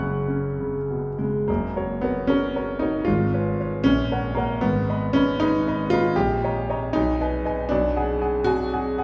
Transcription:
Already playing: F#1 F#2 F#5 C#6 F#6
0.00 C#3
0.28 C#4
0.60 C#3
0.90 B2
1.18 C#3 G#3
1.48 F#1 F#2 A#3
1.76 F#4 A#4 C#5
2.01 B3 F#4 A#4 C#5
2.27 C#4 F#4 A#4 C#5
2.56 F#4 A#4 C#5
2.79 D#4 F#4 A#4 C#5
3.05 G#1 F4
3.34 B4 C#5
3.60 B4 C#5
3.84 A#1 C#4
4.12 A#4 C#5 F#5
4.35 A#3 A#4 C#5 F#5
4.61 G#1 B3
4.89 B4 D#5 B5
5.13 C#4 B4 D#5 B5
5.40 D#4 B4 D#5 B5
5.67 B4 D#5 B5
5.90 F4 B4 D#5 B5
6.16 A#1 G4
6.44 C#5 D#5 A#5
6.70 C#5 D#5 A#5
6.93 B1 D#4
7.21 B4 D#5 G#5
7.45 B4 D#5 G#5
7.69 B1 D4
7.96 G#4 F#5 G#5
8.21 G#4 F#5 G#5
8.44 F#4 G#4 F#5 G#5
8.73 G#4 F#5 G#5
8.98 G#4 F#5 G#5

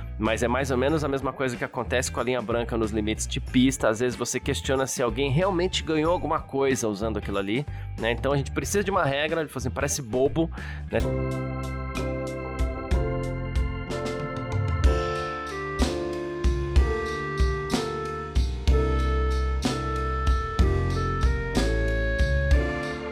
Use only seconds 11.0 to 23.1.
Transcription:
Already playing: D4 A#4
11.00 C2 C3 G3 C4 E4 G4 C5, kick
11.31 closed hi-hat
11.63 closed hi-hat
11.95 C2 C4 D4 G4, cross-stick, closed hi-hat
11.99 E4 C5
12.27 closed hi-hat
12.44 A#4 G5
12.59 E1 G4 E5, kick, closed hi-hat
12.76 E4 C5
12.90 F1 A3 C4 F4 G#4 C5, kick, closed hi-hat
12.99 A4
13.23 closed hi-hat
13.56 kick, closed hi-hat
13.87 F1 C4 F4 A4, snare
13.91 D5
14.05 snare
14.20 high tom
14.37 mid tom
14.51 C#2 A4, mid tom
14.68 floor tom
14.82 D2 D3 D4 E4 A4 C5, kick, crash
14.90 F4
15.15 ride, tambourine
15.47 ride, tambourine
15.51 G4
15.79 D2 D4 E4 A4 C5, snare, ride, tambourine
15.83 F4
16.13 ride
16.44 C#2, kick, ride, tambourine
16.75 D2 D3 A#3 F4 G4 G#4, kick, ride
16.86 A4
17.06 ride, tambourine
17.38 kick, ride, tambourine
17.70 D2 A#3 F4 G4, snare, ride, tambourine
17.75 A4
18.05 ride
18.35 B1, kick, ride, tambourine
18.67 C2 C3 A#3 D4 D#4, kick, ride
18.71 A4
18.76 E4
18.99 ride, tambourine
19.30 ride, tambourine
19.62 C2 A#3 D4 E4, snare, ride, tambourine
19.67 A4
19.96 ride
20.27 E1, kick, ride, tambourine
20.58 F1 A#3 D#4 F4 G4, kick, ride
20.64 G4
20.90 ride, tambourine
20.96 A4
21.21 kick, ride, tambourine
21.26 A#4
21.54 A1 A2 C#4 E4 G4 G#4, snare, ride, tambourine
21.58 C#5
21.64 A4
21.88 ride
22.18 C#2, kick, ride, tambourine
22.51 D2 D3 A3 C4 D4 E4 F4 A4 C5 D5, kick, ride
22.60 F4
22.83 ride, tambourine

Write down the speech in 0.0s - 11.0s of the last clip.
mas é mais ou menos a mesma coisa que acontece com a linha branca nos limites de pista. Às vezes você questiona se alguém realmente ganhou alguma coisa usando aquilo ali, né? Então a gente precisa de uma regra. Ele falou assim: parece bobo, né?